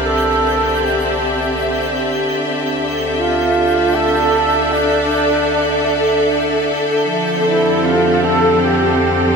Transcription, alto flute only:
X:1
M:3/4
L:1/8
Q:1/4=77
K:Dm
V:1 name="Alto flute"
A2 G3 z | z2 F2 A2 | D4 z2 | z E F A G2 |]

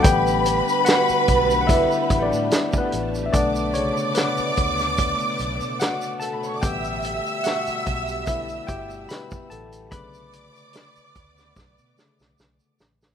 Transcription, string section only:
X:1
M:4/4
L:1/16
Q:"Swing 16ths" 1/4=73
K:Amix
V:1 name="String section"
[Bb]12- [Bb]2 z2 | [dd']12- [dd']3/2 z/2 [Aa]/2 [Bb]/2 [cc']/2 [dd']/2 | [ee']12- [ee']2 z2 | [dd']12- [dd']2 z2 |]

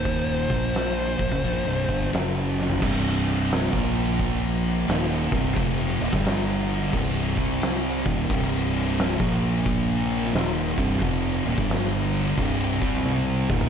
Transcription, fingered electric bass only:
X:1
M:4/4
L:1/16
Q:"Swing" 1/4=88
K:Cm
V:1 name="Fingered electric bass" clef=bass
E,,,2 B,,,4 B,,, ^F,,, B,,, C,,, G,,,2 F,,,4 | C,,,4- C,,, B,,,6- B,,, E,,,2 C,,,2 | F,,,2 E,,, G,,,4- G,,, C,,,2 C,,4 E,,,2 | C,,,4- C,,, B,,,6- B,,, E,,,2 C,,,2 |
F,,,2 E,,, G,,,4- G,,, C,,,2 C,,4 E,,,2 |]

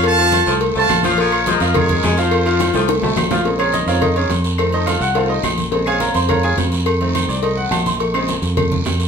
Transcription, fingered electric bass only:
X:1
M:4/4
L:1/8
Q:1/4=211
K:Bbm
V:1 name="Fingered electric bass" clef=bass
F,,3 C,,2 C,, B,,,2- | B,,,3 F,,3 F,,2- | F,,3 C,,2 C,, B,,,2- | B,,,3 F,,3 F,,2- |
F,,3 C,,3 B,,,2- | B,,,3 F,,3 F,,2- | F,,3 C,,3 B,,,2- | B,,,3 F,,3 F,,2 |]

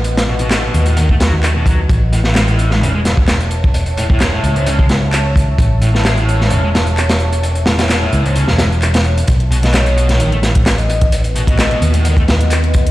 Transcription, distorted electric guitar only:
X:1
M:4/4
L:1/16
Q:1/4=130
K:Alyd
V:1 name="Distorted electric guitar" clef=bass
z2 B,, B,, A, B,,2 A,, D, A, F, z A, B,, F, z | z2 A,, A,, G, A,,2 G,, C, G, G,, z4 z | z2 A,, A,, G, A,,2 G,, C, G, G,, z4 z | z2 A,, A,, G, A,,2 G,, C, G, G,, z4 z |
z2 A,, A,, G, A,,2 G,, C, G, G,, z4 z | z2 B,, B,, A, B,,2 A,, D, A, A,, z4 z | z2 B,, B,, A, B,,2 A,, D, A, A,, z4 z |]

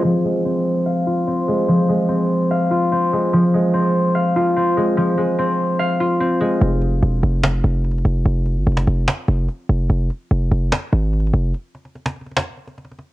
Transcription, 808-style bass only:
X:1
M:4/4
L:1/16
Q:1/4=146
K:Fm
V:1 name="808-style bass" clef=bass
z16 | z16 | z16 | z16 |
F,,,4 =E,,,2 F,,,4 F,,,4 F,,,2 | F,,,3 G,,, F,,,2 F,,,2 z2 F,,,2 z2 F,,,2 | F,,,2 z2 F,,,2 F,,,2 z2 A,,,4 F,,,2 | z16 |]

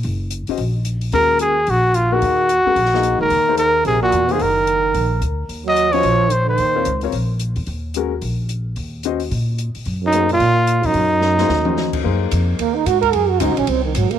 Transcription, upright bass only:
X:1
M:4/4
L:1/8
Q:"Swing" 1/4=220
K:Ebdor
V:1 name="Upright bass" clef=bass
G,,,3 z B,,,4 | E,,4 B,,,4 | E,,3 z B,,,3 D,, | E,,4 B,,,2 _F,,2 |
G,,,4 B,,,2 =D,,2 | E,,4 B,,,4 | E,,2 D,,2 B,,,3 _F,, | E,,4 B,,,4 |
E,,4 B,,3 z | G,,4 B,,3 _F,, | G,,4 E,,4 | G,,2 F,,2 E,,2 A,,2 |
G,,2 (3D,, C,, B,,, C,,2 A,,, z |]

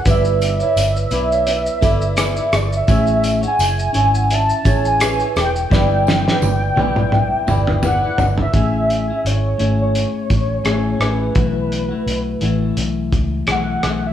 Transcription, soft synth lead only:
X:1
M:4/4
L:1/16
Q:"Swing 16ths" 1/4=85
K:A
V:1 name="Soft synth lead"
e12- e2 d e- | e3 g4- g a3 g3 =g2- | =g12 f3 e- | e4 c3 c6- c B2- |
B8- B2 z2 f3 e |]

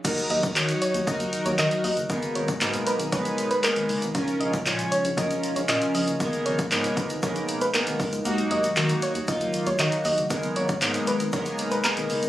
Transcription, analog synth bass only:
X:1
M:4/4
L:1/16
Q:1/4=117
K:G#dor
V:1 name="Analog synth bass" clef=bass
D,,2 D,,2 D,2 z D,, z D,, z D,, D, z D,, F,,, | G,,,2 G,,,2 G,,2 z G,,, A,,,2 z3 G,,, F,,, G,,, | A,,,2 A,,,2 A,,2 z A,,, z A,,, z A,,, A,, z A,,, F,,, | G,,,2 G,,,2 G,,2 z G,,, A,,,2 z3 G,,, B,,, C,, |
D,,2 D,,2 D,2 z D,, z D,, z D,, D, z D,, F,,, | G,,,2 G,,,2 G,,2 z G,,, A,,,2 z3 G,,, F,,, G,,, |]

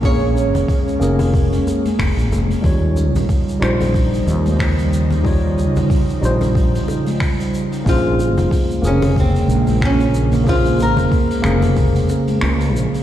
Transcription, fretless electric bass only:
X:1
M:4/4
L:1/16
Q:"Swing 16ths" 1/4=92
K:Bbdor
V:1 name="Fretless electric bass" clef=bass
B,,,3 F,,, z2 F,,,3 z3 F,,, B,,, F,,, z | E,,3 B,,, z2 B,,,3 z E,,6- | E,,3 B,,, z2 B,,,3 z6 z | B,,,3 F,,, z2 F,,,3 z B,,,6- |
B,,,3 F,,, z2 F,,,3 z3 D,,2 B,,, z |]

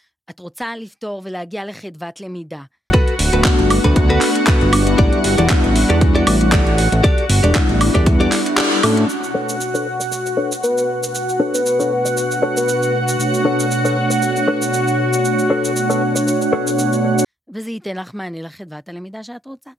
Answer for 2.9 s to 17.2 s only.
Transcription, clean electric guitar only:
X:1
M:4/4
L:1/16
Q:"Swing 16ths" 1/4=117
K:Bm
V:1 name="Clean electric guitar"
[FAB]2 z [FAB] z3 [FAB] z [FAB] z2 [FAB]2 z2 | [GAd]2 z [GAd] z3 [GAd] z [GAd] z2 [GAd]2 z2 | [GAd]2 z [GAd] z3 [GAd] z [GAd] z2 [GAd]2 z2 | z2 [DABc]2 z [DABc] z4 [DABc] z4 z |
z2 [DABc]2 z [DABc] z4 [DABc] z4 z | z2 [DABc]2 z [DABc] z4 [DABc] z4 z | z2 [DABc]2 z [DABc] z4 [DABc] z4 z |]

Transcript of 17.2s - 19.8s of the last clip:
וזה ייתן לך מענה לחדוות הלמידה שאת רוצה.